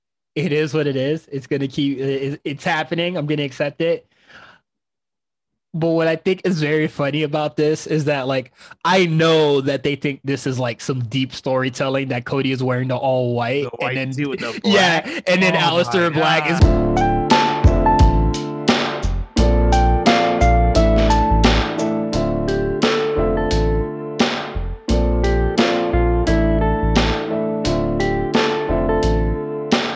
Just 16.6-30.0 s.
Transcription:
16.61 D1 D3 A3 C4 F4 E5, kick, closed hi-hat
16.96 G5, shaker
17.30 A5, snare, closed hi-hat
17.64 F1 D3 A3 C4 F4 E5, kick, shaker
17.86 A5
17.99 A1, kick, closed hi-hat
18.34 closed hi-hat, shaker
18.68 snare, closed hi-hat
19.03 F1, shaker
19.36 A#1 A#2 F3 C4 A4 D5, closed hi-hat
19.72 G5, closed hi-hat, shaker
20.05 A#2 F3 C4 A4 D5 F5, snare, closed hi-hat
20.41 A#1 F5, shaker
20.74 A1 A2 E3 D4 A4 E5, closed hi-hat
20.96 snare
21.10 A5, closed hi-hat, shaker
21.30 A1
21.44 snare, closed hi-hat
21.76 A2 E3 D4 A4 E5, shaker
22.12 D1 D3 A3 C4 F4 E5, closed hi-hat
22.48 G4, closed hi-hat
22.82 A4, snare, closed hi-hat
23.16 F1 D3 A3 C4 F4 E5
23.37 A4
23.51 A1, closed hi-hat
24.20 snare, closed hi-hat
24.55 F1
24.88 A#1 A#2 F3 C4 A4 D5, closed hi-hat
25.24 G4, closed hi-hat
25.57 A#2 F3 C4 F4 A4 D5, snare, closed hi-hat
25.93 A#1 F4
26.26 A1 A2 E3 D4 E4 A4 E5, closed hi-hat
26.61 A4
26.82 A1
26.96 snare, closed hi-hat
27.28 A2 E3 D4 A4 E5
27.64 D1 D3 A3 C4 F4 E5, closed hi-hat
28.00 G4, closed hi-hat
28.34 A4, snare, closed hi-hat
28.67 F1 D3 A3 C4 F4 E5
28.89 A4
29.03 A1, closed hi-hat
29.71 snare, closed hi-hat

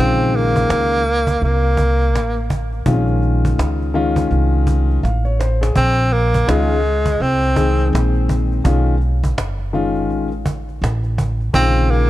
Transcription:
Already playing: A#1 C#3 D#3 G#3
0.00 C4 F4
0.19 cajon slap
0.33 A#3, cajon slap
0.56 cajon bass, cajon slap
0.70 C#2, cajon slap
0.91 cajon slap
1.06 cajon slap
1.27 cajon bass
1.42 C2 A#3, cajon slap
1.63 cajon slap
1.77 cajon bass
2.01 cajon slap
2.14 A1, cajon slap
2.35 cajon slap
2.50 cajon bass
2.73 cajon slap
2.86 A#1 D#3 G#3 C4 F4, cajon bass
2.93 C#4
3.07 cajon slap
3.22 cajon slap
3.45 cajon bass
3.58 C#2, cajon slap
3.80 cajon slap
3.82 cajon slap
3.94 D#3 G#3 C#4 F4, cajon slap
4.16 cajon bass
4.31 C2, cajon slap
4.53 cajon slap
4.67 cajon bass
4.90 cajon slap
5.03 A1 F5, cajon slap
5.25 C#5, cajon slap
5.39 C5, cajon slap
5.61 G#4, cajon slap
5.76 A#1 C4, cajon bass
6.12 A#3, cajon slap
6.34 cajon bass, cajon slap
6.47 C#2 D#3 G#3 C#4 F4, cajon slap
6.69 cajon slap
6.85 cajon slap
7.06 cajon bass
7.20 C2 C4, cajon slap
7.56 D#3 G#3 C4 G#4, cajon bass
7.80 cajon slap
7.93 A#1, cajon slap
8.14 cajon slap
8.29 cajon bass
8.52 cajon slap
8.64 B1 D#3 G#3 C#4 F4, cajon bass
8.87 cajon slap
9.01 cajon slap
9.24 cajon bass
9.37 F#1, cajon slap
9.59 cajon slap
9.73 D#3 G#3 C#4 F4, cajon slap
9.96 cajon slap
10.09 A1, cajon slap
10.31 cajon slap
10.46 cajon bass
10.69 cajon slap
10.82 A1, cajon slap
11.04 cajon slap
11.18 cajon bass
11.41 cajon slap
11.53 A#1 D#3 G#3 C4 F4, cajon bass
11.61 C#3
11.90 A#3, cajon slap

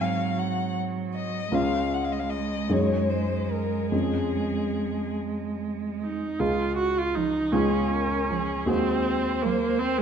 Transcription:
Already playing: G#2 F#3 C4 D#4 F#4
0.01 F5
0.39 F#5
1.15 D#5
1.52 C#2 G#3 C#4 F4 F5
1.93 F#5
2.04 F5
2.12 D#5
2.20 F5
2.30 D#5
2.69 F#2 G#3 D#4 G#4 C#5
3.09 C5
3.51 A#4
3.92 F2 G#3 C#4 G#4
6.01 D#4
6.39 C#2 G#3 F4 G#4
6.77 F#4
6.98 F4
7.15 F3 D#4
7.52 C#2 G#3 C#4 F4 G#4
7.93 A#4
8.30 F3 G#4
8.66 D#2 G#3 C4 F#4 G#4 C5
9.42 F#3 A#3
9.79 C4
9.98 G#3

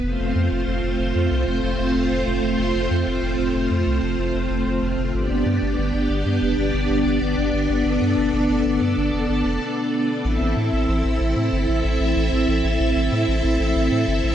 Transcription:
0.03 F1 A3 C4 F4 C5
0.20 F1
0.35 F2
0.51 F1
0.67 F1
0.83 F1
0.99 F1
1.15 F2
1.31 C2
1.47 F1
1.63 F1
1.79 F1
1.95 F1
2.11 F1
2.27 F1
2.43 F1
2.59 F1
2.75 F1
2.91 F2
3.07 F1
3.23 F1
3.39 F1
3.55 F1
3.71 F2
3.87 C2
4.03 F1
4.18 F1
4.34 F1
4.50 F1
4.66 F1
4.82 F1
4.98 F1
5.14 G1 B3 D4 G4 D5
5.30 G1
5.46 G2
5.62 G1
5.78 G1
5.94 G1
6.10 G1
6.26 G2
6.42 F1
6.58 G1
6.74 G1
6.90 G1
7.06 G1
7.22 G1
7.38 G1
7.54 G1
7.70 G1 A4
7.86 G1
8.02 G2
8.18 G1
8.34 G1
8.50 G1
8.66 G1
8.82 G2
8.98 G1
9.13 F1
9.29 G1
9.45 F1
10.25 A1 C4 E4 A4 E5
10.41 A1
10.57 A2
10.73 A1
10.89 A1
11.05 A1
11.21 A1
11.37 A2
11.53 G1
11.69 A1
11.85 A1
12.01 A1
12.17 A1
12.32 A1
12.48 A1
12.64 A1
12.80 A1
12.96 A1
13.12 A2
13.28 A1
13.44 A1
13.60 A1
13.76 A1
13.92 A2
14.08 G1
14.24 A1

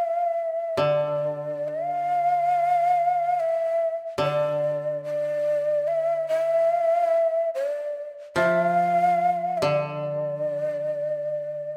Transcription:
Already playing: E5
0.77 D3 D5
1.68 F5
3.40 E5
4.18 D3
4.23 D5
5.04 D5
5.88 E5
6.28 E5
7.55 D5
8.36 F3 E5
8.64 F5
9.57 E5
9.62 D3 D5

